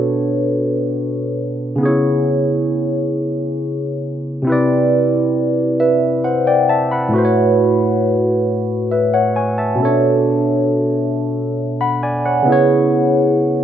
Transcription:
0.00 1.73 B2 medium
0.00 1.75 B3 medium
0.00 1.79 D4 medium
0.00 1.77 A4 medium
0.00 1.78 C#5 medium
1.76 4.40 C#3 medium
1.76 4.41 B3 medium
1.81 1.87 D#4 soft
1.81 4.44 G#4 medium
1.85 4.46 E4 medium
1.85 4.45 C#5 medium
4.42 7.07 C3 medium
4.42 7.08 C4 medium
4.47 7.09 E4 medium
4.47 5.79 B4 medium
4.52 5.80 D5 medium
5.80 6.22 B4 medium
5.80 6.22 E5 medium
6.24 6.46 C5 medium
6.24 6.45 F#5 medium
6.47 6.68 D5 medium
6.47 6.68 G5 medium
6.69 6.90 E5 medium
6.69 6.90 A5 medium
6.91 7.34 F#5 medium
6.91 7.33 B5 medium
7.08 9.73 A2 medium
7.08 9.75 A3 medium
7.14 9.76 F#4 medium
7.14 8.89 B4 medium
7.18 7.22 C5 medium
7.25 8.93 C#5 medium
8.91 9.13 B4 soft
8.91 9.12 E5 medium
9.14 9.35 C#5 medium
9.14 9.34 F#5 medium
9.36 9.57 C#5 medium
9.36 9.57 G#5 medium
9.58 10.00 E5 medium
9.58 10.00 A5 medium
9.75 12.40 B2 medium
9.75 12.41 B3 medium
9.80 9.86 C#4 soft
9.80 12.44 A4 medium
9.85 12.46 D4 medium
9.85 11.13 C#5 medium
11.81 12.01 F#5 medium
11.81 12.01 B5 medium
12.03 12.24 D5 medium
12.03 12.23 G#5 medium
12.26 12.51 C#5 medium
12.26 12.67 F#5 medium
12.42 13.63 C#3 medium
12.42 13.63 B3 medium
12.47 13.63 E4 medium
12.47 13.63 G#4 medium
12.52 13.63 C#5 medium

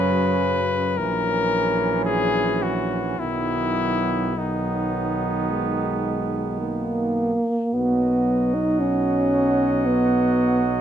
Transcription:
0.00 1.01 F#2 medium
0.00 1.00 C#3 medium
0.00 0.94 F#3 medium
0.00 0.95 C#4 medium
0.00 0.99 B4 medium
0.98 3.18 A#1 medium
0.98 3.19 E3 medium
0.98 3.01 F#3 medium
0.98 3.15 C#4 medium
0.98 2.05 A#4 loud
2.05 2.64 G#4 loud
2.62 3.21 F#4 medium
3.18 7.35 B1 medium
3.18 4.35 D#3 medium
3.18 4.34 F#3 medium
3.18 4.35 B3 medium
3.18 4.40 E4 loud
4.37 7.35 D#3 medium
4.37 5.51 F#3 medium
4.37 7.35 B3 medium
4.37 7.18 D#4 medium
5.50 6.59 G#3 medium
6.60 7.75 A#3 loud
7.73 10.80 B1 medium
7.73 10.80 F#3 medium
7.73 8.56 B3 loud
7.73 10.80 F#4 medium
7.73 10.80 D#5 medium
8.54 8.82 D#4 loud
8.80 9.88 C#4 loud
9.86 10.71 B3 medium

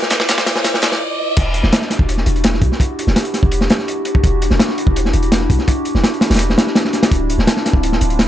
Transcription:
0.00 0.97 E4 medium
0.00 0.97 F4 medium
0.00 0.98 B4 medium
0.00 0.97 D5 medium
0.00 1.01 D6 medium
0.00 snare medium
0.00 closed hi-hat soft
0.00 riser medium
0.10 snare loud
0.10 snare medium
0.10 closed hi-hat medium
0.20 snare medium
0.20 snare loud
0.20 closed hi-hat medium
0.28 snare loud
0.28 closed hi-hat loud
0.28 closed hi-hat medium
0.38 snare medium
0.38 snare loud
0.38 closed hi-hat medium
0.38 closed hi-hat soft
0.46 snare loud
0.46 closed hi-hat medium
0.56 snare loud
0.64 snare loud
0.64 closed hi-hat medium
0.74 snare medium
0.82 snare loud
0.82 closed hi-hat medium
0.92 snare loud
0.92 closed hi-hat soft
1.36 1.62 E1 loud
1.36 8.27 D4 medium
1.36 8.27 E4 medium
1.36 7.07 F#4 medium
1.36 7.07 G4 medium
1.36 kick loud
1.36 closed hi-hat medium
1.36 crash medium
1.54 closed hi-hat medium
1.63 1.72 E1 medium
1.63 snare soft
1.72 snare loud
1.72 closed hi-hat medium
1.82 snare medium
1.90 snare medium
1.90 closed hi-hat medium
1.99 2.25 E1 loud
1.99 kick medium
2.09 closed hi-hat medium
2.17 snare soft
2.26 2.61 E1 medium
2.26 closed hi-hat medium
2.36 closed hi-hat soft
2.44 snare loud
2.44 closed hi-hat medium
2.54 snare soft
2.61 2.70 B1 medium
2.61 kick loud
2.61 closed hi-hat medium
2.72 snare soft
2.80 kick loud
2.80 closed hi-hat medium
2.99 closed hi-hat medium
3.07 3.15 E1 medium
3.07 snare soft
3.16 snare loud
3.16 closed hi-hat medium
3.25 closed hi-hat soft
3.34 snare soft
3.34 closed hi-hat medium
3.43 3.68 E1 loud
3.43 kick medium
3.52 closed hi-hat medium
3.61 snare medium
3.70 snare loud
3.70 closed hi-hat medium
3.79 snare medium
3.88 closed hi-hat medium
4.05 closed hi-hat medium
4.15 kick loud
4.24 4.49 E1 loud
4.24 kick loud
4.24 closed hi-hat medium
4.42 closed hi-hat medium
4.51 4.59 E1 medium
4.51 snare soft
4.59 snare loud
4.59 closed hi-hat medium
4.68 snare medium
4.78 closed hi-hat medium
4.87 5.12 E1 loud
4.87 kick loud
4.96 closed hi-hat loud
5.05 snare soft
5.13 5.48 E1 medium
5.13 closed hi-hat medium
5.23 closed hi-hat soft
5.32 snare loud
5.32 closed hi-hat medium
5.41 snare soft
5.50 5.58 B1 medium
5.50 kick loud
5.50 closed hi-hat medium
5.59 snare soft
5.68 kick loud
5.68 closed hi-hat medium
5.85 closed hi-hat medium
5.95 6.03 E1 medium
5.95 snare soft
6.04 snare loud
6.04 closed hi-hat medium
6.14 closed hi-hat soft
6.21 snare loud
6.21 closed hi-hat medium
6.30 6.56 E1 loud
6.30 snare medium
6.30 closed hi-hat medium
6.34 snare medium
6.34 closed hi-hat medium
6.39 closed hi-hat loud
6.50 snare soft
6.58 snare loud
6.58 closed hi-hat medium
6.67 snare medium
6.75 snare loud
6.75 closed hi-hat medium
6.85 snare soft
6.93 snare soft
6.93 closed hi-hat medium
7.03 snare loud
7.03 closed hi-hat medium
7.11 7.37 D1 loud
7.11 8.27 C4 medium
7.11 8.27 F4 medium
7.11 kick loud
7.11 closed hi-hat medium
7.30 closed hi-hat medium
7.38 7.46 D1 medium
7.38 snare soft
7.47 snare loud
7.47 closed hi-hat medium
7.57 snare medium
7.66 snare soft
7.66 closed hi-hat medium
7.73 7.99 D1 loud
7.73 kick loud
7.83 closed hi-hat medium
7.92 snare soft
8.01 8.27 D1 medium
8.01 closed hi-hat medium
8.10 closed hi-hat soft
8.19 snare loud
8.19 closed hi-hat medium

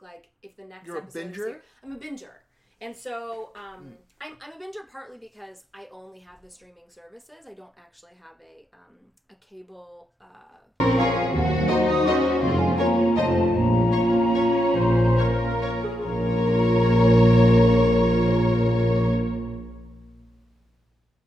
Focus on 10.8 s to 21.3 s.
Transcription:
10.80 10.98 C4 medium
10.80 10.99 A#4 medium
10.80 10.98 C6 medium
10.98 11.33 F3 medium
10.98 11.06 F4 medium
10.98 11.12 F4 medium
10.98 11.32 G#4 medium
10.98 11.06 A#4 soft
10.98 11.07 C#5 medium
10.98 11.12 C#5 medium
10.98 11.32 F5 medium
11.32 11.62 D#2 medium
11.32 11.86 F#3 medium
11.32 12.37 F#4 medium
11.32 11.68 F#4 medium
11.32 12.37 C5 medium
11.32 11.63 F#5 medium
11.68 12.06 D#4 medium
11.68 11.77 F#4 soft
11.68 11.77 C5 soft
11.68 11.77 D#5 soft
11.88 12.06 D#4 medium
11.88 12.06 D#6 medium
12.05 12.42 C#4 medium
12.05 12.41 F#4 medium
12.05 12.15 F#4 soft
12.05 12.15 C5 soft
12.05 12.14 D#5 soft
12.05 12.41 C#6 medium
12.40 12.71 F1 medium
12.40 12.71 F2 soft
12.40 12.59 C4 medium
12.40 12.75 F4 soft
12.40 12.77 F4 medium
12.40 12.74 C#5 soft
12.40 12.59 C6 medium
12.59 12.70 G#3 medium
12.59 12.78 G#5 medium
12.71 12.78 C4 soft
12.75 13.17 A#3 medium
12.75 13.16 C#4 medium
12.75 13.14 F4 soft
12.75 12.86 F4 soft
12.75 12.86 A#4 soft
12.75 13.14 C#5 soft
12.75 12.87 C#5 soft
12.75 13.16 A#5 soft
13.15 13.47 F1 soft
13.15 13.47 F2 soft
13.15 13.54 A3 medium
13.15 13.54 C4 soft
13.15 13.25 F4 soft
13.15 13.53 F4 soft
13.15 13.54 C5 soft
13.15 13.25 C5 soft
13.15 13.24 D#5 soft
13.15 13.53 A5 soft
13.54 13.86 A#1 soft
13.54 15.61 A#3 medium
13.54 15.84 C#4 soft
13.54 15.80 F4 soft
13.54 15.84 C#5 soft
13.54 15.57 A#5 medium
13.92 14.51 F4 soft
13.92 14.00 C#5 soft
14.35 14.43 C#5 soft
14.55 14.75 C#5 medium
14.75 15.09 A#1 soft
14.75 15.16 C5 soft
15.17 15.83 A#4 medium
15.17 15.26 C#5 soft
15.62 15.70 C#5 soft
15.84 16.05 G#4 soft
16.04 19.07 A#1 soft
16.04 19.07 A#3 medium
16.04 19.06 C#4 soft
16.04 19.08 F4 soft
16.04 19.07 A#4 soft
16.04 19.08 A#4 soft
16.04 19.07 C#5 soft
16.04 19.06 A#5 soft

